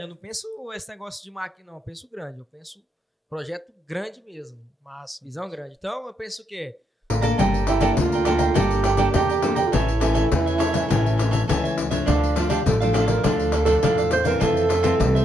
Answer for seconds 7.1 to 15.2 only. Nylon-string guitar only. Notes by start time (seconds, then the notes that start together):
Already playing: D3
7.23 A#3 D4 A4
7.39 G3
7.81 A#3 D4 A4
7.98 D3
8.26 A#3 D4 A4
8.56 G3 A#3 D4 A4
8.98 A#3 D4 A4
9.15 D3
9.43 A#3 D4 A4
9.73 A2 E3 A3 C#4
10.01 E3 A3 C#4
10.32 E3 A3 C#4
10.74 E3 A3 C#4
10.90 A2 E3 A3 C#4
11.49 E3 A3 C#4
11.91 F3 A3 D4
12.08 D3
12.36 F3 A3 D4
12.66 A2 F3 A3 D4
12.82 F3 A3 D4
13.25 D3 F3 A3 D4
13.67 F3 A3 D4
13.83 A2 F3 A3 D4
14.25 E3 A3 C4
14.42 F2
14.84 E3 A3 C4
15.00 C3